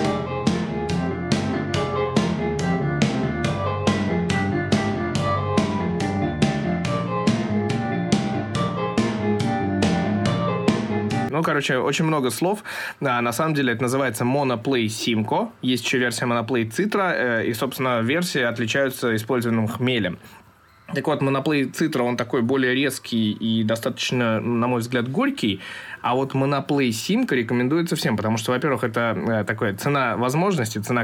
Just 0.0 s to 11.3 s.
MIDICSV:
0, 0, Header, 1, 4, 480
1, 0, Start_track
1, 0, Tempo, 425834
1, 48, Time_signature, 4, 2, 24, 8
1, 12722, End_track
2, 0, Start_track
2, 0, Title_t, "Clean electric guitar"
2, 0, Program_c, 0, 27
2, 55, Note_on_c, 0, 74, 84
2, 62, Note_on_c, 0, 68, 67
2, 287, Note_off_c, 0, 68, 0
2, 289, Note_off_c, 0, 74, 0
2, 293, Note_on_c, 0, 72, 61
2, 301, Note_on_c, 0, 68, 57
2, 528, Note_off_c, 0, 68, 0
2, 530, Note_off_c, 0, 72, 0
2, 533, Note_on_c, 0, 70, 75
2, 543, Note_on_c, 0, 65, 59
2, 769, Note_off_c, 0, 70, 0
2, 771, Note_off_c, 0, 65, 0
2, 776, Note_on_c, 0, 68, 64
2, 784, Note_on_c, 0, 65, 43
2, 1011, Note_off_c, 0, 68, 0
2, 1012, Note_off_c, 0, 65, 0
2, 1017, Note_on_c, 0, 67, 85
2, 1027, Note_on_c, 0, 60, 62
2, 1245, Note_off_c, 0, 67, 0
2, 1249, Note_on_c, 0, 65, 60
2, 1254, Note_off_c, 0, 60, 0
2, 1259, Note_on_c, 0, 62, 53
2, 1487, Note_off_c, 0, 65, 0
2, 1492, Note_off_c, 0, 62, 0
2, 1497, Note_on_c, 0, 67, 79
2, 1504, Note_on_c, 0, 60, 62
2, 1728, Note_off_c, 0, 67, 0
2, 1733, Note_on_c, 0, 65, 72
2, 1734, Note_off_c, 0, 60, 0
2, 1740, Note_on_c, 0, 62, 59
2, 1968, Note_off_c, 0, 65, 0
2, 1971, Note_on_c, 0, 74, 84
2, 1972, Note_off_c, 0, 62, 0
2, 1980, Note_on_c, 0, 68, 70
2, 2203, Note_off_c, 0, 68, 0
2, 2203, Note_off_c, 0, 74, 0
2, 2207, Note_on_c, 0, 72, 70
2, 2217, Note_on_c, 0, 68, 54
2, 2445, Note_off_c, 0, 72, 0
2, 2446, Note_off_c, 0, 68, 0
2, 2450, Note_on_c, 0, 70, 69
2, 2459, Note_on_c, 0, 65, 56
2, 2678, Note_off_c, 0, 65, 0
2, 2680, Note_off_c, 0, 70, 0
2, 2684, Note_on_c, 0, 68, 61
2, 2692, Note_on_c, 0, 65, 47
2, 2921, Note_off_c, 0, 65, 0
2, 2924, Note_off_c, 0, 68, 0
2, 2925, Note_on_c, 0, 67, 90
2, 2937, Note_on_c, 0, 60, 63
2, 3164, Note_off_c, 0, 67, 0
2, 3170, Note_off_c, 0, 60, 0
2, 3171, Note_on_c, 0, 65, 66
2, 3176, Note_on_c, 0, 62, 52
2, 3401, Note_off_c, 0, 65, 0
2, 3405, Note_on_c, 0, 67, 76
2, 3407, Note_off_c, 0, 62, 0
2, 3412, Note_on_c, 0, 60, 65
2, 3640, Note_off_c, 0, 67, 0
2, 3644, Note_on_c, 0, 65, 75
2, 3647, Note_off_c, 0, 60, 0
2, 3652, Note_on_c, 0, 62, 53
2, 3881, Note_on_c, 0, 74, 86
2, 3883, Note_off_c, 0, 65, 0
2, 3887, Note_off_c, 0, 62, 0
2, 3891, Note_on_c, 0, 71, 67
2, 4122, Note_off_c, 0, 74, 0
2, 4126, Note_on_c, 0, 72, 72
2, 4127, Note_off_c, 0, 71, 0
2, 4133, Note_on_c, 0, 68, 47
2, 4361, Note_off_c, 0, 68, 0
2, 4364, Note_off_c, 0, 72, 0
2, 4365, Note_on_c, 0, 71, 70
2, 4376, Note_on_c, 0, 67, 56
2, 4604, Note_off_c, 0, 71, 0
2, 4609, Note_off_c, 0, 67, 0
2, 4613, Note_on_c, 0, 68, 54
2, 4623, Note_on_c, 0, 65, 42
2, 4847, Note_off_c, 0, 68, 0
2, 4849, Note_off_c, 0, 65, 0
2, 4853, Note_on_c, 0, 67, 87
2, 4860, Note_on_c, 0, 62, 59
2, 5087, Note_off_c, 0, 67, 0
2, 5091, Note_off_c, 0, 62, 0
2, 5095, Note_on_c, 0, 65, 70
2, 5105, Note_on_c, 0, 62, 48
2, 5327, Note_off_c, 0, 62, 0
2, 5328, Note_off_c, 0, 65, 0
2, 5334, Note_on_c, 0, 67, 85
2, 5341, Note_on_c, 0, 62, 63
2, 5567, Note_off_c, 0, 67, 0
2, 5571, Note_off_c, 0, 62, 0
2, 5578, Note_on_c, 0, 65, 75
2, 5587, Note_on_c, 0, 62, 58
2, 5809, Note_off_c, 0, 65, 0
2, 5814, Note_off_c, 0, 62, 0
2, 5816, Note_on_c, 0, 74, 95
2, 5828, Note_on_c, 0, 71, 65
2, 6049, Note_off_c, 0, 74, 0
2, 6054, Note_off_c, 0, 71, 0
2, 6058, Note_on_c, 0, 72, 70
2, 6066, Note_on_c, 0, 68, 52
2, 6288, Note_off_c, 0, 72, 0
2, 6293, Note_off_c, 0, 68, 0
2, 6293, Note_on_c, 0, 71, 78
2, 6302, Note_on_c, 0, 67, 56
2, 6527, Note_off_c, 0, 71, 0
2, 6530, Note_off_c, 0, 67, 0
2, 6535, Note_on_c, 0, 68, 58
2, 6544, Note_on_c, 0, 65, 47
2, 6764, Note_off_c, 0, 68, 0
2, 6768, Note_on_c, 0, 67, 77
2, 6772, Note_off_c, 0, 65, 0
2, 6777, Note_on_c, 0, 62, 60
2, 7005, Note_off_c, 0, 67, 0
2, 7009, Note_off_c, 0, 62, 0
2, 7011, Note_on_c, 0, 65, 58
2, 7021, Note_on_c, 0, 62, 49
2, 7239, Note_off_c, 0, 65, 0
2, 7241, Note_off_c, 0, 62, 0
2, 7244, Note_on_c, 0, 67, 78
2, 7254, Note_on_c, 0, 62, 69
2, 7476, Note_off_c, 0, 62, 0
2, 7476, Note_off_c, 0, 67, 0
2, 7480, Note_on_c, 0, 65, 75
2, 7489, Note_on_c, 0, 62, 56
2, 7720, Note_off_c, 0, 65, 0
2, 7722, Note_on_c, 0, 74, 78
2, 7725, Note_off_c, 0, 62, 0
2, 7731, Note_on_c, 0, 70, 58
2, 7959, Note_off_c, 0, 74, 0
2, 7963, Note_on_c, 0, 72, 73
2, 7966, Note_off_c, 0, 70, 0
2, 7970, Note_on_c, 0, 68, 51
2, 8202, Note_off_c, 0, 68, 0
2, 8202, Note_off_c, 0, 72, 0
2, 8207, Note_on_c, 0, 70, 76
2, 8216, Note_on_c, 0, 65, 57
2, 8442, Note_off_c, 0, 70, 0
2, 8443, Note_off_c, 0, 65, 0
2, 8446, Note_on_c, 0, 68, 56
2, 8457, Note_on_c, 0, 65, 50
2, 8675, Note_off_c, 0, 68, 0
2, 8680, Note_on_c, 0, 67, 75
2, 8687, Note_off_c, 0, 65, 0
2, 8691, Note_on_c, 0, 62, 65
2, 8920, Note_off_c, 0, 62, 0
2, 8920, Note_off_c, 0, 67, 0
2, 8927, Note_on_c, 0, 65, 72
2, 8934, Note_on_c, 0, 62, 55
2, 9158, Note_off_c, 0, 62, 0
2, 9162, Note_off_c, 0, 65, 0
2, 9166, Note_on_c, 0, 67, 89
2, 9172, Note_on_c, 0, 62, 63
2, 9395, Note_off_c, 0, 62, 0
2, 9396, Note_off_c, 0, 67, 0
2, 9400, Note_on_c, 0, 65, 74
2, 9409, Note_on_c, 0, 62, 54
2, 9641, Note_off_c, 0, 65, 0
2, 9645, Note_off_c, 0, 62, 0
2, 9645, Note_on_c, 0, 74, 81
2, 9657, Note_on_c, 0, 70, 69
2, 9881, Note_off_c, 0, 74, 0
2, 9886, Note_on_c, 0, 72, 68
2, 9890, Note_off_c, 0, 70, 0
2, 9896, Note_on_c, 0, 68, 54
2, 10121, Note_off_c, 0, 68, 0
2, 10124, Note_off_c, 0, 72, 0
2, 10125, Note_on_c, 0, 70, 72
2, 10133, Note_on_c, 0, 65, 57
2, 10356, Note_off_c, 0, 65, 0
2, 10360, Note_off_c, 0, 70, 0
2, 10365, Note_on_c, 0, 68, 67
2, 10370, Note_on_c, 0, 65, 45
2, 10603, Note_off_c, 0, 68, 0
2, 10607, Note_off_c, 0, 65, 0
2, 10607, Note_on_c, 0, 67, 81
2, 10617, Note_on_c, 0, 62, 68
2, 10846, Note_off_c, 0, 62, 0
2, 10846, Note_off_c, 0, 67, 0
2, 10851, Note_on_c, 0, 65, 61
2, 10859, Note_on_c, 0, 62, 49
2, 11081, Note_off_c, 0, 62, 0
2, 11082, Note_off_c, 0, 65, 0
2, 11086, Note_on_c, 0, 67, 74
2, 11094, Note_on_c, 0, 62, 63
2, 11323, Note_off_c, 0, 62, 0
2, 11326, Note_off_c, 0, 67, 0
2, 11330, Note_on_c, 0, 65, 72
2, 11337, Note_on_c, 0, 62, 56
2, 11568, Note_off_c, 0, 65, 0
2, 11572, Note_off_c, 0, 62, 0
2, 11574, Note_on_c, 0, 74, 87
2, 11585, Note_on_c, 0, 70, 69
2, 11810, Note_off_c, 0, 74, 0
2, 11815, Note_on_c, 0, 72, 65
2, 11816, Note_off_c, 0, 70, 0
2, 11823, Note_on_c, 0, 68, 54
2, 12046, Note_off_c, 0, 68, 0
2, 12050, Note_on_c, 0, 70, 79
2, 12051, Note_off_c, 0, 72, 0
2, 12057, Note_on_c, 0, 65, 60
2, 12286, Note_off_c, 0, 70, 0
2, 12289, Note_off_c, 0, 65, 0
2, 12290, Note_on_c, 0, 68, 65
2, 12302, Note_on_c, 0, 65, 47
2, 12527, Note_off_c, 0, 68, 0
2, 12531, Note_on_c, 0, 67, 84
2, 12536, Note_off_c, 0, 65, 0
2, 12544, Note_on_c, 0, 62, 65
2, 12722, Note_off_c, 0, 62, 0
2, 12722, Note_off_c, 0, 67, 0
2, 12722, End_track
3, 0, Start_track
3, 0, Title_t, "Fingered electric bass"
3, 0, Program_c, 1, 33
3, 50, Note_on_c, 1, 29, 90
3, 456, Note_off_c, 1, 29, 0
3, 533, Note_on_c, 1, 41, 85
3, 734, Note_off_c, 1, 41, 0
3, 765, Note_on_c, 1, 39, 76
3, 969, Note_off_c, 1, 39, 0
3, 1011, Note_on_c, 1, 41, 83
3, 1212, Note_off_c, 1, 41, 0
3, 1241, Note_on_c, 1, 29, 71
3, 1447, Note_off_c, 1, 29, 0
3, 1483, Note_on_c, 1, 31, 87
3, 1688, Note_off_c, 1, 31, 0
3, 1721, Note_on_c, 1, 31, 76
3, 1926, Note_off_c, 1, 31, 0
3, 1963, Note_on_c, 1, 29, 91
3, 2371, Note_off_c, 1, 29, 0
3, 2441, Note_on_c, 1, 41, 80
3, 2646, Note_off_c, 1, 41, 0
3, 2673, Note_on_c, 1, 39, 85
3, 2881, Note_off_c, 1, 39, 0
3, 2920, Note_on_c, 1, 41, 93
3, 3126, Note_off_c, 1, 41, 0
3, 3153, Note_on_c, 1, 38, 77
3, 3361, Note_off_c, 1, 38, 0
3, 3398, Note_on_c, 1, 36, 82
3, 3604, Note_off_c, 1, 36, 0
3, 3631, Note_on_c, 1, 39, 79
3, 3840, Note_off_c, 1, 39, 0
3, 3882, Note_on_c, 1, 31, 84
3, 4290, Note_off_c, 1, 31, 0
3, 4367, Note_on_c, 1, 43, 89
3, 4569, Note_off_c, 1, 43, 0
3, 4603, Note_on_c, 1, 41, 74
3, 4807, Note_off_c, 1, 41, 0
3, 4849, Note_on_c, 1, 43, 100
3, 5050, Note_off_c, 1, 43, 0
3, 5086, Note_on_c, 1, 31, 80
3, 5288, Note_off_c, 1, 31, 0
3, 5328, Note_on_c, 1, 32, 69
3, 5529, Note_off_c, 1, 32, 0
3, 5567, Note_on_c, 1, 29, 69
3, 5768, Note_off_c, 1, 29, 0
3, 5807, Note_on_c, 1, 31, 86
3, 6212, Note_off_c, 1, 31, 0
3, 6285, Note_on_c, 1, 43, 86
3, 6487, Note_off_c, 1, 43, 0
3, 6524, Note_on_c, 1, 41, 73
3, 6727, Note_off_c, 1, 41, 0
3, 6766, Note_on_c, 1, 43, 90
3, 6968, Note_off_c, 1, 43, 0
3, 7007, Note_on_c, 1, 39, 83
3, 7208, Note_off_c, 1, 39, 0
3, 7243, Note_on_c, 1, 38, 76
3, 7446, Note_off_c, 1, 38, 0
3, 7479, Note_on_c, 1, 41, 74
3, 7684, Note_off_c, 1, 41, 0
3, 7718, Note_on_c, 1, 34, 94
3, 8127, Note_off_c, 1, 34, 0
3, 8198, Note_on_c, 1, 46, 92
3, 8403, Note_off_c, 1, 46, 0
3, 8432, Note_on_c, 1, 44, 86
3, 8640, Note_off_c, 1, 44, 0
3, 8680, Note_on_c, 1, 46, 88
3, 8884, Note_off_c, 1, 46, 0
3, 8913, Note_on_c, 1, 34, 76
3, 9120, Note_off_c, 1, 34, 0
3, 9157, Note_on_c, 1, 36, 89
3, 9363, Note_off_c, 1, 36, 0
3, 9387, Note_on_c, 1, 32, 68
3, 9597, Note_off_c, 1, 32, 0
3, 9637, Note_on_c, 1, 34, 81
3, 10048, Note_off_c, 1, 34, 0
3, 10114, Note_on_c, 1, 46, 86
3, 10322, Note_off_c, 1, 46, 0
3, 10352, Note_on_c, 1, 44, 88
3, 10561, Note_off_c, 1, 44, 0
3, 10600, Note_on_c, 1, 46, 87
3, 10806, Note_off_c, 1, 46, 0
3, 10835, Note_on_c, 1, 43, 84
3, 11043, Note_off_c, 1, 43, 0
3, 11076, Note_on_c, 1, 41, 82
3, 11284, Note_off_c, 1, 41, 0
3, 11315, Note_on_c, 1, 44, 72
3, 11524, Note_off_c, 1, 44, 0
3, 11556, Note_on_c, 1, 34, 91
3, 11969, Note_off_c, 1, 34, 0
3, 12039, Note_on_c, 1, 46, 86
3, 12247, Note_off_c, 1, 46, 0
3, 12287, Note_on_c, 1, 44, 75
3, 12492, Note_off_c, 1, 44, 0
3, 12522, Note_on_c, 1, 46, 93
3, 12722, Note_off_c, 1, 46, 0
3, 12722, End_track
4, 0, Start_track
4, 0, Title_t, "Drums"
4, 52, Note_on_c, 9, 36, 101
4, 54, Note_on_c, 9, 42, 65
4, 165, Note_off_c, 9, 36, 0
4, 166, Note_off_c, 9, 42, 0
4, 527, Note_on_c, 9, 38, 113
4, 528, Note_on_c, 9, 42, 68
4, 532, Note_on_c, 9, 36, 108
4, 640, Note_off_c, 9, 38, 0
4, 641, Note_off_c, 9, 42, 0
4, 645, Note_off_c, 9, 36, 0
4, 1002, Note_on_c, 9, 42, 63
4, 1011, Note_on_c, 9, 36, 85
4, 1115, Note_off_c, 9, 42, 0
4, 1123, Note_off_c, 9, 36, 0
4, 1483, Note_on_c, 9, 42, 82
4, 1485, Note_on_c, 9, 38, 92
4, 1486, Note_on_c, 9, 36, 116
4, 1595, Note_off_c, 9, 42, 0
4, 1597, Note_off_c, 9, 38, 0
4, 1598, Note_off_c, 9, 36, 0
4, 1959, Note_on_c, 9, 42, 52
4, 1963, Note_on_c, 9, 36, 106
4, 2071, Note_off_c, 9, 42, 0
4, 2076, Note_off_c, 9, 36, 0
4, 2441, Note_on_c, 9, 38, 106
4, 2442, Note_on_c, 9, 42, 66
4, 2445, Note_on_c, 9, 36, 99
4, 2553, Note_off_c, 9, 38, 0
4, 2554, Note_off_c, 9, 42, 0
4, 2557, Note_off_c, 9, 36, 0
4, 2918, Note_on_c, 9, 42, 61
4, 2924, Note_on_c, 9, 36, 87
4, 3031, Note_off_c, 9, 42, 0
4, 3036, Note_off_c, 9, 36, 0
4, 3400, Note_on_c, 9, 42, 73
4, 3402, Note_on_c, 9, 36, 102
4, 3402, Note_on_c, 9, 38, 99
4, 3513, Note_off_c, 9, 42, 0
4, 3514, Note_off_c, 9, 36, 0
4, 3515, Note_off_c, 9, 38, 0
4, 3883, Note_on_c, 9, 36, 104
4, 3884, Note_on_c, 9, 42, 63
4, 3996, Note_off_c, 9, 36, 0
4, 3996, Note_off_c, 9, 42, 0
4, 4363, Note_on_c, 9, 38, 102
4, 4364, Note_on_c, 9, 42, 65
4, 4367, Note_on_c, 9, 36, 106
4, 4476, Note_off_c, 9, 38, 0
4, 4477, Note_off_c, 9, 42, 0
4, 4479, Note_off_c, 9, 36, 0
4, 4841, Note_on_c, 9, 42, 59
4, 4848, Note_on_c, 9, 36, 92
4, 4954, Note_off_c, 9, 42, 0
4, 4961, Note_off_c, 9, 36, 0
4, 5320, Note_on_c, 9, 42, 82
4, 5322, Note_on_c, 9, 38, 95
4, 5326, Note_on_c, 9, 36, 106
4, 5433, Note_off_c, 9, 42, 0
4, 5435, Note_off_c, 9, 38, 0
4, 5439, Note_off_c, 9, 36, 0
4, 5809, Note_on_c, 9, 36, 109
4, 5810, Note_on_c, 9, 42, 65
4, 5922, Note_off_c, 9, 36, 0
4, 5923, Note_off_c, 9, 42, 0
4, 6285, Note_on_c, 9, 38, 99
4, 6286, Note_on_c, 9, 42, 69
4, 6289, Note_on_c, 9, 36, 110
4, 6397, Note_off_c, 9, 38, 0
4, 6398, Note_off_c, 9, 42, 0
4, 6402, Note_off_c, 9, 36, 0
4, 6764, Note_on_c, 9, 42, 62
4, 6768, Note_on_c, 9, 36, 81
4, 6876, Note_off_c, 9, 42, 0
4, 6881, Note_off_c, 9, 36, 0
4, 7236, Note_on_c, 9, 42, 78
4, 7238, Note_on_c, 9, 38, 94
4, 7242, Note_on_c, 9, 36, 111
4, 7349, Note_off_c, 9, 42, 0
4, 7351, Note_off_c, 9, 38, 0
4, 7355, Note_off_c, 9, 36, 0
4, 7717, Note_on_c, 9, 42, 62
4, 7721, Note_on_c, 9, 36, 102
4, 7830, Note_off_c, 9, 42, 0
4, 7833, Note_off_c, 9, 36, 0
4, 8195, Note_on_c, 9, 38, 99
4, 8196, Note_on_c, 9, 42, 66
4, 8201, Note_on_c, 9, 36, 115
4, 8308, Note_off_c, 9, 38, 0
4, 8309, Note_off_c, 9, 42, 0
4, 8314, Note_off_c, 9, 36, 0
4, 8672, Note_on_c, 9, 42, 56
4, 8680, Note_on_c, 9, 36, 89
4, 8785, Note_off_c, 9, 42, 0
4, 8793, Note_off_c, 9, 36, 0
4, 9156, Note_on_c, 9, 42, 82
4, 9157, Note_on_c, 9, 36, 116
4, 9158, Note_on_c, 9, 38, 103
4, 9269, Note_off_c, 9, 42, 0
4, 9270, Note_off_c, 9, 36, 0
4, 9271, Note_off_c, 9, 38, 0
4, 9637, Note_on_c, 9, 42, 62
4, 9639, Note_on_c, 9, 36, 99
4, 9750, Note_off_c, 9, 42, 0
4, 9751, Note_off_c, 9, 36, 0
4, 10118, Note_on_c, 9, 38, 104
4, 10119, Note_on_c, 9, 36, 103
4, 10119, Note_on_c, 9, 42, 63
4, 10230, Note_off_c, 9, 38, 0
4, 10231, Note_off_c, 9, 42, 0
4, 10232, Note_off_c, 9, 36, 0
4, 10590, Note_on_c, 9, 42, 61
4, 10600, Note_on_c, 9, 36, 88
4, 10703, Note_off_c, 9, 42, 0
4, 10712, Note_off_c, 9, 36, 0
4, 11073, Note_on_c, 9, 42, 76
4, 11075, Note_on_c, 9, 38, 96
4, 11078, Note_on_c, 9, 36, 113
4, 11185, Note_off_c, 9, 42, 0
4, 11187, Note_off_c, 9, 38, 0
4, 11191, Note_off_c, 9, 36, 0
4, 11560, Note_on_c, 9, 36, 105
4, 11560, Note_on_c, 9, 42, 55
4, 11672, Note_off_c, 9, 42, 0
4, 11673, Note_off_c, 9, 36, 0
4, 12038, Note_on_c, 9, 38, 111
4, 12039, Note_on_c, 9, 42, 64
4, 12043, Note_on_c, 9, 36, 102
4, 12151, Note_off_c, 9, 38, 0
4, 12152, Note_off_c, 9, 42, 0
4, 12156, Note_off_c, 9, 36, 0
4, 12514, Note_on_c, 9, 42, 61
4, 12524, Note_on_c, 9, 36, 82
4, 12627, Note_off_c, 9, 42, 0
4, 12637, Note_off_c, 9, 36, 0
4, 12722, End_track
0, 0, End_of_file